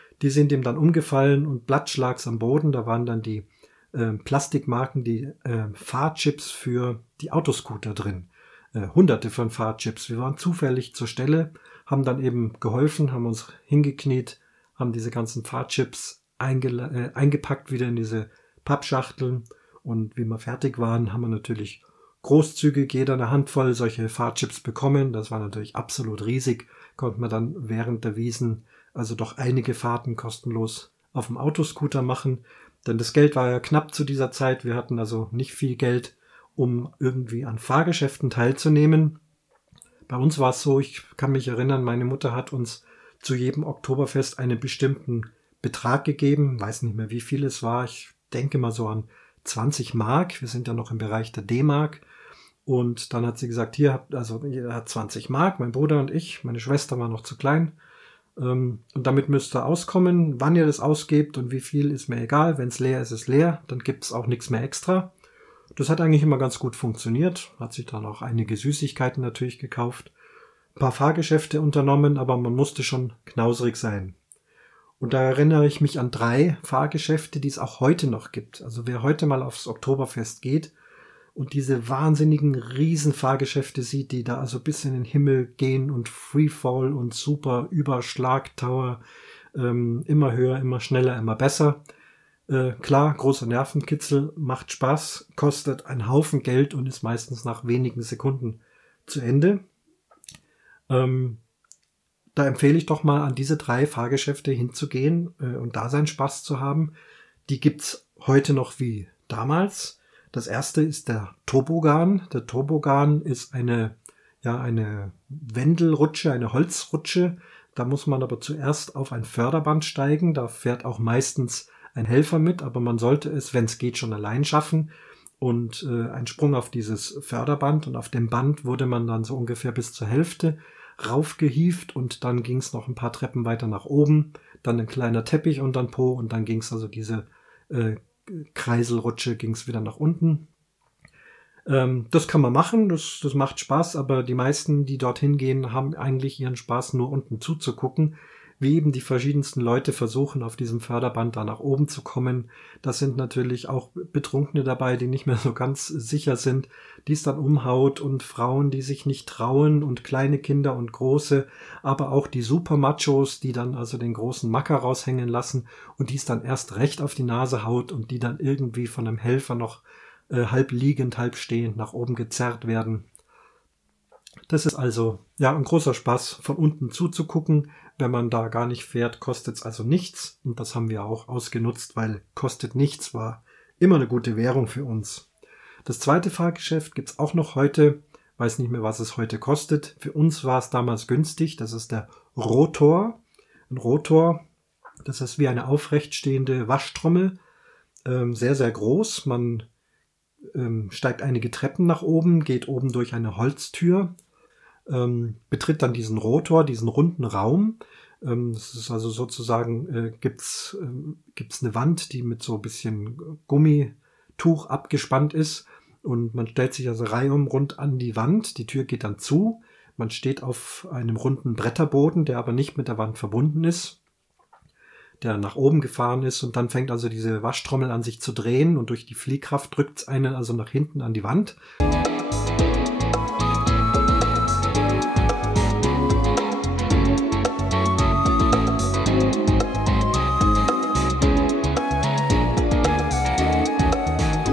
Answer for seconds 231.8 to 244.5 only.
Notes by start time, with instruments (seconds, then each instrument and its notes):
Already playing: fingered electric bass D2, fm electric piano B3 D4 E4 G#4 D5, analog synth pad G#4 E5 B5 D6, flute G#5
231.92 clean electric guitar E3 B3 D4 G#4, closed hi-hat
232.05 clean electric guitar E3 B3 D4 G#4, snare, closed hi-hat
232.19 muted clean electric guitar stroke, snare, closed hi-hat
232.31 fingered electric bass G#1, muted clean electric guitar stroke, open hi-hat
232.46 clean electric guitar E3 B3 D4 B4, closed hi-hat
232.58 fingered electric bass A1, clean electric guitar E3 B3 C#4 G#4, analog synth pad A3 G#5 C#6, fm electric piano B3 E4 G#4 A4 B4, kick, closed hi-hat
232.66 fm electric piano C#5
232.74 closed hi-hat
232.86 muted clean electric guitar stroke, closed hi-hat
233.00 fingered electric bass A1, clean electric guitar E3 B3 C#4 G#4, closed hi-hat
233.13 flute B5, snare, closed hi-hat
233.27 muted clean electric guitar stroke, closed hi-hat
233.39 fingered electric bass A1, clean electric guitar E3 B3 C#4 G#4, flute D#6, closed hi-hat
233.54 muted clean electric guitar stroke, closed hi-hat
233.61 flute D#6
233.66 fingered electric bass A2, clean electric guitar E3 B3 C#4 G#4, flute E6, kick, closed hi-hat
233.81 muted clean electric guitar stroke
233.93 fm electric piano B3 E4 G#4 A4 C#5, muted clean electric guitar stroke, kick, snare, closed hi-hat
234.08 clean electric guitar E3 B3 C#4 G#4, kick, closed hi-hat
234.20 fingered electric bass A1, clean electric guitar E3 B3 C#4 G#4, snare, closed hi-hat
234.35 muted clean electric guitar stroke, snare, closed hi-hat
234.48 fingered electric bass F#1, muted clean electric guitar stroke, open hi-hat
234.62 clean electric guitar E3 B3 C#4 A4, closed hi-hat
234.74 fingered electric bass G#1, clean electric guitar F#3 B3 D4 G#4, fm electric piano B3 D4 F#4 G#4 D5, analog synth pad G#4 F#5 D6, flute G#5, closed hi-hat
234.89 closed hi-hat
235.02 muted clean electric guitar stroke, closed hi-hat
235.16 fingered electric bass G#1, clean electric guitar F#3 B3 D4 G#4, kick, closed hi-hat
235.29 muted clean electric guitar stroke, snare, closed hi-hat
235.43 fingered electric bass G#1, muted clean electric guitar stroke, closed hi-hat
235.55 fingered electric bass G#2, clean electric guitar F#3 B3 D4 G#4, flute A#5, kick, open hi-hat
235.70 muted clean electric guitar stroke, closed hi-hat
235.82 fingered electric bass C#2, clean electric guitar G#3 B3 F4 G#4, fm electric piano B3 C#4 F4 G#4 C#5, analog synth pad F5 C#6, flute B5, closed hi-hat
235.98 muted clean electric guitar stroke
236.09 fingered electric bass G#1, fm electric piano B3 C#4 F4 G#4 C#5, muted clean electric guitar stroke, kick, snare, closed hi-hat
236.24 clean electric guitar G#3 B3 F4 G#4, closed hi-hat
236.37 clean electric guitar G#3 B3 F4 G#4, snare, closed hi-hat
236.52 muted clean electric guitar stroke, snare, closed hi-hat
236.64 fingered electric bass F1, muted clean electric guitar stroke, closed hi-hat
236.78 clean electric guitar G#3 B3 F4 B4, closed hi-hat
236.90 fingered electric bass F#1, fm electric piano A3 C#4 E4 F#4 C#5, clean electric guitar A3 C#4 E4 A4, analog synth pad F#4 E5 A5 C#6, kick, closed hi-hat
237.05 closed hi-hat
237.18 muted clean electric guitar stroke, closed hi-hat
237.32 fingered electric bass F#1, clean electric guitar A3 C#4 E4 A4, closed hi-hat
237.44 flute A5, muted clean electric guitar stroke, snare, closed hi-hat
237.59 fingered electric bass F#1, muted clean electric guitar stroke, closed hi-hat
237.71 fingered electric bass F#2, clean electric guitar A3 C#4 E4 A4, flute C#6, closed hi-hat
237.86 muted clean electric guitar stroke, closed hi-hat
237.98 fingered electric bass F#1, clean electric guitar A3 C#4 E4 A4, flute D#6, kick, closed hi-hat
238.13 muted clean electric guitar stroke
238.25 fm electric piano A3 C#4 E4 F#4 C#5, muted clean electric guitar stroke, kick, snare, closed hi-hat
238.40 clean electric guitar A3 C#4 E4 A4, kick, closed hi-hat
238.52 fingered electric bass A1, clean electric guitar A3 C#4 E4 A4, snare, closed hi-hat
238.67 muted clean electric guitar stroke, snare, closed hi-hat
238.79 fingered electric bass F#1, muted clean electric guitar stroke, open hi-hat
238.94 clean electric guitar A3 C#4 E4 B4, closed hi-hat
239.06 fingered electric bass G#1, clean electric guitar F#3 C4 D#4 G#4, fm electric piano G#3 C4 D#4 F#4 C5, analog synth pad D#5 G#5 C6, closed hi-hat
239.20 closed hi-hat
239.33 muted clean electric guitar stroke, closed hi-hat
239.47 fingered electric bass G#1, clean electric guitar F#3 C4 D#4 G#4, kick, closed hi-hat
239.60 flute G#5, muted clean electric guitar stroke, snare, closed hi-hat
239.74 fingered electric bass G#1, muted clean electric guitar stroke, closed hi-hat
239.86 fingered electric bass G#2, clean electric guitar F#3 C4 D#4 G#4, flute C6, kick, closed hi-hat
240.01 muted clean electric guitar stroke, closed hi-hat
240.13 fingered electric bass C2, clean electric guitar F#3 C4 D#4 G#4, flute D#6, closed hi-hat
240.29 muted clean electric guitar stroke
240.40 fingered electric bass G#1, fm electric piano G#3 C4 D#4 F#4 C5, muted clean electric guitar stroke, kick, snare, closed hi-hat
240.55 clean electric guitar F#3 C4 D#4 G#4, closed hi-hat
240.68 muted clean electric guitar stroke, snare, closed hi-hat
240.83 muted clean electric guitar stroke, snare, closed hi-hat
240.95 fingered electric bass C2, clean electric guitar F#3 C4 D#4 G#4, open hi-hat
241.10 muted clean electric guitar stroke, closed hi-hat
241.21 fingered electric bass C#2, clean electric guitar G#3 B3 E4 G#4, fm electric piano B3 C#4 E4 G#4 C#5, analog synth pad B4 E5 C#6, kick, closed hi-hat
241.37 closed hi-hat
241.49 muted clean electric guitar stroke, closed hi-hat
241.63 fingered electric bass C#2, clean electric guitar G#3 B3 E4 G#4, closed hi-hat
241.76 flute G#5, muted clean electric guitar stroke, snare, closed hi-hat
241.91 fingered electric bass C#2, muted clean electric guitar stroke, closed hi-hat
242.03 fingered electric bass C#3, clean electric guitar G#3 B3 E4 G#4, flute A#5, closed hi-hat
242.18 muted clean electric guitar stroke, closed hi-hat
242.29 fingered electric bass A#1, clean electric guitar F3 A#3 D4 G#4, fm electric piano A#3 D4 F4 G#4 D5, analog synth pad A#4 F5 D6, kick, closed hi-hat
242.45 muted clean electric guitar stroke
242.56 fm electric piano A#3 D4 F4 G#4 D5, muted clean electric guitar stroke, kick, snare, closed hi-hat
242.71 clean electric guitar F3 A#3 D4 G#4, kick, closed hi-hat
242.83 fingered electric bass D2, clean electric guitar F3 A#3 D4 G#4, flute G#5, snare, closed hi-hat
242.98 muted clean electric guitar stroke, snare, closed hi-hat
243.10 fingered electric bass C2, flute F#5, muted clean electric guitar stroke, open hi-hat
243.25 clean electric guitar F3 A#3 D4 A#4, closed hi-hat
243.37 fingered electric bass D#2, clean electric guitar D#3 A3 C#4 F#4, fm electric piano C#4 D#4 F#4 A4 D#5, analog synth pad C#5 F#5 A5 D#6, closed hi-hat
243.53 closed hi-hat
243.64 flute G#5, muted clean electric guitar stroke, closed hi-hat
243.79 fingered electric bass D#2, clean electric guitar D#3 A3 C#4 F#4, kick, closed hi-hat
243.92 flute F#5, muted clean electric guitar stroke, snare, closed hi-hat
244.06 fingered electric bass D#2, muted clean electric guitar stroke, closed hi-hat
244.19 fingered electric bass D#3, clean electric guitar D#3 A3 C#4 F#4, flute G#5, kick, open hi-hat
244.33 muted clean electric guitar stroke, closed hi-hat
244.45 fingered electric bass G#1, fm electric piano C4 D#4 F#4 G#4 D#5, analog synth pad C5 G#5, muted clean electric guitar stroke, closed hi-hat, high tom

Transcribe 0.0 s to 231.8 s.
Die sind ihm dann umgefallen und Blattschlags am Boden. Da waren dann die äh, Plastikmarken die äh, Fahrchips für die Autoscooter drin. Äh, hunderte von Fahrchips. Wir waren zufällig zur Stelle, haben dann eben geholfen, haben uns hingekniet, haben diese ganzen Fahrchips äh, eingepackt wieder in diese Pappschachteln und wie wir fertig waren, haben wir natürlich großzügig jeder eine Handvoll solche Fahrchips bekommen. Das war natürlich absolut riesig. Konnte man dann während der Wiesen also doch einige Fahrten kostenlos auf dem Autoscooter machen. Denn das Geld war ja knapp zu dieser Zeit. Wir hatten also nicht viel Geld, um irgendwie an Fahrgeschäften teilzunehmen. Bei uns war es so, ich kann mich erinnern, meine Mutter hat uns zu jedem Oktoberfest einen bestimmten Betrag gegeben. Weiß nicht mehr, wie viel es war. Ich denke mal so an 20 Mark. Wir sind ja noch im Bereich der D-Mark. Und dann hat sie gesagt, hier habt, also jeder hat 20 Mark, mein Bruder und ich. Meine Schwester war noch zu klein. Ähm, und damit müsst ihr auskommen. Wann ihr das ausgebt und wie viel ist mir egal. Wenn es leer ist, ist leer. Dann gibt's auch nichts mehr extra. Das hat eigentlich immer ganz gut funktioniert. Hat sich dann auch einige Süßigkeiten natürlich gekauft. Ein paar Fahrgeschäfte unternommen, aber man musste schon knausrig sein. Und da erinnere ich mich an drei Fahrgeschäfte, die es auch heute noch gibt. Also wer heute mal aufs Oktoberfest geht, und diese wahnsinnigen Riesenfahrgeschäfte sieht, die da also bis in den Himmel gehen und Freefall und super Überschlag Tower, ähm, immer höher, immer schneller, immer besser. Äh, klar, großer Nervenkitzel, macht Spaß, kostet einen Haufen Geld und ist meistens nach wenigen Sekunden zu Ende. Ähm, da empfehle ich doch mal an diese drei Fahrgeschäfte hinzugehen äh, und da seinen Spaß zu haben. Die gibt's heute noch wie damals. Das erste ist der Tobogan. Der Tobogan ist eine, ja, eine Wendelrutsche, eine Holzrutsche. Da muss man aber zuerst auf ein Förderband steigen. Da fährt auch meistens ein Helfer mit, aber man sollte es, wenn es geht, schon allein schaffen. Und äh, ein Sprung auf dieses Förderband und auf dem Band wurde man dann so ungefähr bis zur Hälfte raufgehieft und dann ging es noch ein paar Treppen weiter nach oben, dann ein kleiner Teppich und dann Po und dann ging es also diese äh, Kreiselrutsche ging es wieder nach unten. Ähm, das kann man machen, das, das macht Spaß, aber die meisten, die dorthin gehen, haben eigentlich ihren Spaß nur unten zuzugucken wie eben die verschiedensten Leute versuchen, auf diesem Förderband da nach oben zu kommen. Das sind natürlich auch Betrunkene dabei, die nicht mehr so ganz sicher sind, die es dann umhaut und Frauen, die sich nicht trauen und kleine Kinder und große, aber auch die Supermachos, die dann also den großen Macker raushängen lassen und die es dann erst recht auf die Nase haut und die dann irgendwie von einem Helfer noch äh, halb liegend, halb stehend nach oben gezerrt werden. Das ist also ja ein großer Spaß, von unten zuzugucken, wenn man da gar nicht fährt, kostet es also nichts. Und das haben wir auch ausgenutzt, weil kostet nichts war immer eine gute Währung für uns. Das zweite Fahrgeschäft gibt's auch noch heute. Weiß nicht mehr, was es heute kostet. Für uns war es damals günstig. Das ist der Rotor. Ein Rotor, das ist wie eine aufrechtstehende Waschtrommel. Ähm, sehr, sehr groß. Man ähm, steigt einige Treppen nach oben, geht oben durch eine Holztür ähm, betritt dann diesen Rotor, diesen runden Raum. Ähm, das ist also sozusagen, äh, gibt's äh, gibt's eine Wand, die mit so ein bisschen Gummituch abgespannt ist. Und man stellt sich also reihum rund an die Wand. Die Tür geht dann zu. Man steht auf einem runden Bretterboden, der aber nicht mit der Wand verbunden ist, der nach oben gefahren ist. Und dann fängt also diese Waschtrommel an sich zu drehen und durch die Fliehkraft drückt es einen also nach hinten an die Wand.